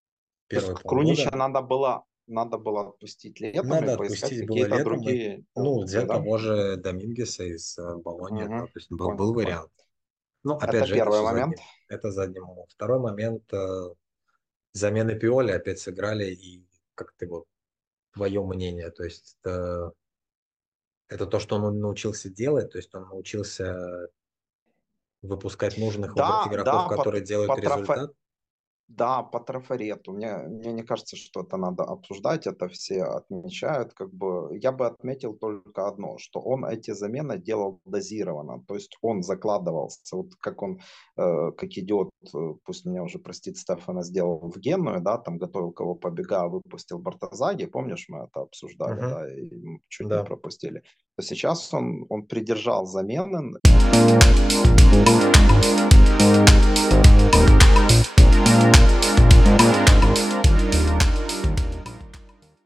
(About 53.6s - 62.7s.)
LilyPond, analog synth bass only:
\new Staff \with { instrumentName = "Analog synth bass" } { \clef bass \time 4/4 \key bes \mixolydian \tempo 4 = 106 bes,,16 r16 bes,8. r8 bes,,8 aes,16 bes,16 aes,16 aes,16 aes,,16 r8 | aes,,16 r16 aes,8. r8 aes,,16 aes,8 ees,,16 aes,,16 r8 bes,,16 r16 | bes,,16 r16 bes,8. r8 bes,,8 aes,16 bes,16 aes,16 aes,16 aes,,16 r8 | ees,16 r16 ees,,8. r8 ees,16 ees,,8 bes,,16 ees,16 r8 ees,16 r16 | }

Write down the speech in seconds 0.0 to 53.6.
Первый Крунича надо было надо было отпустить летом надо и отпустить было летом, другие... И, ну, взять да? того же Домингеса из э, Болони, угу. то есть был, Понял. был вариант. Ну, опять это же, первый это момент. Задним, это задним умом. Второй момент, э, замены Пиоли опять сыграли, и как ты вот, твое мнение, то есть э, это то, что он научился делать, то есть он научился выпускать нужных да, игроков, да, которые по, делают по результат. Да, по трафарету. Мне, мне не кажется, что это надо обсуждать, это все отмечают. Как бы, я бы отметил только одно, что он эти замены делал дозированно. То есть он закладывался, вот как он, э, как идиот, э, пусть меня уже простит Стефана, сделал в Генную, да, там готовил кого побега, выпустил Бартазаги, помнишь, мы это обсуждали, uh-huh. да, и чуть да. не пропустили. То сейчас он, он придержал замены,